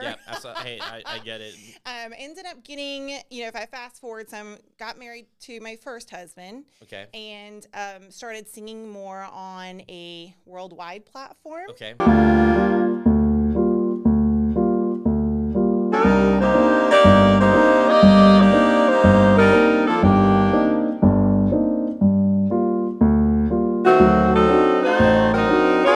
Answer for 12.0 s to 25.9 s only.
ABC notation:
X:1
M:4/4
L:1/8
Q:"Swing" 1/4=121
K:Gm
V:1 name="Saxophone section"
[G,B,DF]3 z4 z | z6 z [G,DEB]- | [G,DEB] [B,EGc]2 [B,EGd]2 [B,EGc]2 [B,Gde]- | [B,Gde] [B,EGd]2 [B,EGc]2 [G,DEB]2 [F,B,DA] |
[E,B,DG]3 z4 z | z6 z [E,A,C^F]- | [E,A,C^F] [^F,CEA]2 [A,EFc]2 [F,CEB]2 [CFAd] |]
V:2 name="Grand piano"
D,,2 [G,B,F] z D,,2 [G,B,F] z | D,,2 [G,B,F] z D,,2 [G,B,F] z | C,,2 [B,CDE] z G,,,2 [B,CDE] z | [G,,,G,,]2 [B,CDE] z G,,,2 [B,CDE] z |
G,,,2 [B,CDE] z [G,,,G,,]2 [B,CDE] z | G,,2 [G,B,F] z D,,2 [G,B,F] z | [D,,^F,]2 [CDE^F] z A,,,2 [CDEF] z |]